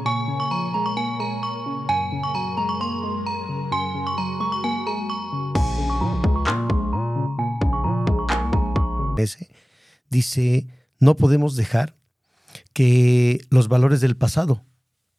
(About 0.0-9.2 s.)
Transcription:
<<
  \new Staff \with { instrumentName = "Synth bell" } { \time 4/4 \key bes \minor \tempo 4 = 131 des'''4. bes''8 r2 | aes''4. bes''8 r2 | c'''4. des'''8 r2 | r1 |
r1 | }
  \new Staff \with { instrumentName = "Synth bell" } { \time 4/4 \key bes \minor aes''8. des'''16 bes''8. des'''16 aes''8 bes''8 des'''4 | aes''8. des'''16 bes''8. des'''16 c'''4 bes''8 r8 | aes''8. des'''16 bes''8. des'''16 aes''8 bes''8 des'''4 | aes''8. des'''16 bes''8. des'''16 c'''4 bes''8 r8 |
aes''8. des'''16 bes''8. des'''16 aes''8 bes''8 des'''4 | }
  \new Staff \with { instrumentName = "Ambient pad" } { \time 4/4 \key bes \minor << { <bes, bes des''>1 | <ges, ges bes'>1~ | <ges, ges bes'>1 | r1 |
r1 | } \\ { bes'1 | aes'1 | ges'1 | r1 |
r1 | } >> }
  \new Staff \with { instrumentName = "Synth pluck" } { \clef bass \time 4/4 \key bes \minor <bes, des aes bes>8 des8 f8 aes8 bes8 aes4 des8 | ges,8 des8 ges8 aes8 bes8 aes4 des8 | ges,8 des8 ges8 aes8 bes8 aes4 des8 | bes,8 des8 f8 aes8 bes8 aes4 des8 |
bes,8 des8 f8 aes8 bes8 aes4 des8 | }
  \new Staff \with { instrumentName = "808-style bass" } { \clef bass \time 4/4 \key bes \minor r1 | r1 | r1 | bes,,4 bes,16 bes,,16 des,8 bes,8 bes,,8 bes,8. r16 |
r8 bes,,8 bes,8 bes,,8. c,16 bes,,8 bes,,8 aes,,8 | }
  \new DrumStaff \with { instrumentName = "Drums" } \drummode { \time 4/4 r4 r4 r4 r4 | r4 r4 r4 r4 | r4 r4 r4 r4 | <cymc bd>4 r8 bd8 hc8 bd8 r4 |
r8 bd8 r8 bd8 hc8 bd8 bd4 | }
>>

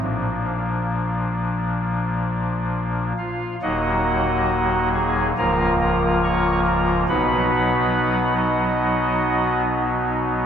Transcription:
<<
  \new Staff \with { instrumentName = "Pipe organ" } { \time 4/4 \key ees \minor \tempo 4 = 69 r2. r8 <f' f''>8 | <ges' ees'' ges''>4. <aes' aes''>8 <bes' f'' bes''>8 <bes' bes''>8 <des'' bes'' des'''>8 <bes' bes''>8 | <b' fis'' b''>4. <fis' dis'' fis''>4. r4 | }
  \new Staff \with { instrumentName = "Pipe organ" } { \clef bass \time 4/4 \key ees \minor <bes,, bes, f bes d'>2.~ <bes,, bes, f bes d'>8 r8 | <ees,, ees, ges bes ees'>2 <des,, des, f bes f'>2 | <b,, b, fis b dis'>1 | }
>>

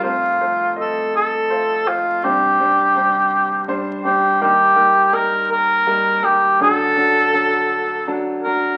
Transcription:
<<
  \new Staff \with { instrumentName = "Cor anglais" } { \time 6/8 \key f \mixolydian \tempo 4. = 55 f'4 a'8 a'4 f'8 | g'2 r8 g'8 | g'4 bes'8 bes'4 g'8 | a'2 r8 bes'8 | }
  \new Staff \with { instrumentName = "Upright piano" } { \time 6/8 \key f \mixolydian <a f' c''>8 <a f' c''>8 <a f' ees''>4 <a f' c''>8 <a f' c''>8 | <g d' c''>8 <g d' c''>8 <g d' c''>4 <g d' c''>8 <g d' c''>8 | <g ees' bes'>8 <g ees' bes'>8 <g ees' bes'>4 <g ees' bes'>8 <g ees' bes'>8 | <fis d' a'>8 <fis d' a'>8 <fis d' a'>4 <fis d' a'>8 <fis d' fis'>8 | }
  \new Staff \with { instrumentName = "Upright piano" } { \clef bass \time 6/8 \key f \mixolydian <f,, f,>2. | <c, c>2. | <ees, ees>2. | <d, d>2. | }
>>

